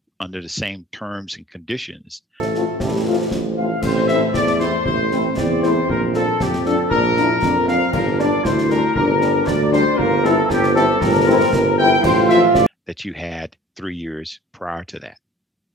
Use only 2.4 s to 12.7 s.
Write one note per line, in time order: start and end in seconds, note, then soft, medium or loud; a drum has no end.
2.40 2.67 A1 medium
2.40 3.28 A3 medium
2.40 3.27 A4 medium
2.40 snare soft
2.54 2.79 A3 medium
2.54 2.65 A3 medium
2.54 2.64 C4 soft
2.54 2.64 F4 soft
2.54 snare soft
2.80 3.23 A1 medium
2.80 3.05 G3 medium
2.80 concert bass drum medium
2.80 snare medium
3.06 3.17 F3 medium
3.06 3.16 A3 medium
3.06 3.16 C4 medium
3.06 3.16 F4 medium
3.31 3.75 A1 medium
3.31 3.80 F3 medium
3.31 concert bass drum medium
3.31 snare medium
3.57 3.67 A3 soft
3.57 3.68 C4 medium
3.57 3.67 F4 soft
3.57 3.81 F5 medium
3.57 3.63 F5 medium
3.82 4.26 A1 medium
3.82 4.31 C4 medium
3.82 4.07 C5 medium
3.82 4.09 C5 loud
3.82 concert bass drum medium
3.82 crash medium
4.08 4.19 A3 medium
4.08 4.19 C4 medium
4.08 4.19 E4 medium
4.08 4.20 E5 loud
4.08 4.34 E5 medium
4.08 snare medium
4.34 4.77 E2 medium
4.34 4.83 A3 medium
4.34 4.58 D5 loud
4.34 4.40 D5 medium
4.34 concert bass drum medium
4.34 snare medium
4.47 snare medium
4.58 4.70 A3 medium
4.58 4.70 C4 medium
4.58 4.70 E4 medium
4.58 4.64 C5 medium
4.58 4.84 C5 loud
4.58 snare medium
4.84 5.29 A1 medium
4.84 4.97 E4 medium
4.84 5.33 C5 medium
4.84 5.34 C5 loud
4.84 concert bass drum medium
5.11 5.21 A3 medium
5.11 6.87 C4 medium
5.11 5.21 C4 medium
5.11 5.22 E4 medium
5.11 snare soft
5.35 5.80 E2 medium
5.35 5.41 D5 medium
5.35 5.63 D5 medium
5.35 concert bass drum medium
5.35 snare medium
5.62 5.73 A3 medium
5.62 5.73 C4 medium
5.62 5.73 E4 medium
5.62 5.68 C5 medium
5.62 5.88 C5 loud
5.62 snare soft
5.88 6.31 A#1 medium
5.88 5.95 A#4 medium
5.88 6.01 A#4 loud
5.88 concert bass drum medium
6.14 6.24 F3 medium
6.14 6.24 D4 medium
6.14 6.38 A4 medium
6.14 6.39 A4 medium
6.14 snare medium
6.40 6.83 F2 medium
6.40 6.46 G4 medium
6.40 6.67 G4 medium
6.40 concert bass drum medium
6.40 snare medium
6.53 snare medium
6.65 6.75 F3 medium
6.65 6.75 D4 medium
6.65 6.89 A4 medium
6.65 6.77 A4 medium
6.65 snare soft
6.89 7.34 A#1 medium
6.89 7.02 D4 medium
6.89 7.67 A#4 medium
6.89 7.64 A#4 loud
6.89 concert bass drum medium
7.17 7.27 F3 medium
7.17 7.27 D4 medium
7.17 7.29 E4 medium
7.17 snare medium
7.42 7.85 F2 medium
7.42 7.55 D4 medium
7.42 concert bass drum medium
7.42 snare medium
7.67 7.78 F3 medium
7.67 7.92 C4 medium
7.67 7.78 D4 medium
7.67 7.94 F5 medium
7.67 7.92 F5 loud
7.67 snare soft
7.92 8.36 G1 medium
7.92 8.45 D4 medium
7.92 8.17 A#4 loud
7.92 7.99 A#4 medium
7.92 concert bass drum medium
7.92 crash soft
8.17 8.29 G3 medium
8.17 8.29 D4 medium
8.17 8.23 D5 medium
8.17 8.45 D5 loud
8.17 snare medium
8.44 8.88 D2 medium
8.44 8.92 E4 medium
8.44 8.70 C5 loud
8.44 8.50 C5 medium
8.44 concert bass drum medium
8.44 snare medium
8.58 snare medium
8.69 8.80 G3 medium
8.69 8.80 D4 medium
8.69 8.75 A#4 medium
8.69 8.94 A#4 loud
8.69 snare soft
8.95 9.39 G1 loud
8.95 9.08 D4 medium
8.95 9.44 A#4 loud
8.95 9.44 A#4 medium
8.95 concert bass drum medium
9.21 9.31 G3 medium
9.21 9.31 D4 medium
9.21 9.95 D4 medium
9.21 snare medium
9.46 9.86 D2 loud
9.46 9.72 D5 medium
9.46 9.73 D5 loud
9.46 concert bass drum medium
9.46 snare medium
9.72 9.82 G3 medium
9.72 9.82 D4 medium
9.72 9.97 C5 loud
9.72 9.97 C5 medium
9.72 snare soft
9.97 10.42 G1 loud
9.97 10.46 A#3 medium
9.97 10.24 A#4 medium
9.97 10.24 A#4 loud
9.97 concert bass drum medium
10.24 10.33 G3 medium
10.24 10.34 C4 medium
10.24 10.33 E4 medium
10.24 10.48 A4 medium
10.24 10.51 A4 loud
10.24 snare medium
10.49 10.93 G1 loud
10.49 11.01 C4 medium
10.49 10.76 G4 medium
10.49 10.74 G4 medium
10.49 concert bass drum medium
10.49 snare medium
10.63 snare soft
10.75 10.85 G3 medium
10.75 10.85 C4 medium
10.75 10.85 E4 medium
10.75 10.99 A4 loud
10.75 10.99 A4 medium
10.75 snare medium
11.00 11.44 G1 loud
11.00 11.27 D4 medium
11.00 11.78 A#4 loud
11.00 11.74 A#4 loud
11.00 concert bass drum loud
11.00 snare medium
11.26 11.36 G3 medium
11.26 11.51 C4 medium
11.26 11.36 C4 medium
11.26 11.36 E4 medium
11.53 11.96 G1 loud
11.53 11.65 D4 medium
11.53 concert bass drum medium
11.53 snare medium
11.78 11.88 G3 medium
11.78 11.88 C4 medium
11.78 12.02 E4 medium
11.78 11.88 E4 medium
11.78 12.02 G5 loud
11.78 12.04 G5 loud
12.03 12.46 A1 loud
12.03 12.67 F4 loud
12.03 12.29 C5 loud
12.03 12.15 C5 loud
12.03 concert bass drum medium
12.03 crash medium
12.29 12.39 F3 medium
12.29 12.39 C4 medium
12.29 12.39 F4 medium
12.29 12.41 E5 loud
12.29 12.35 E5 medium
12.29 snare medium
12.53 12.67 A1 loud
12.53 12.59 D5 medium
12.53 12.66 D5 loud
12.53 concert bass drum medium
12.53 snare medium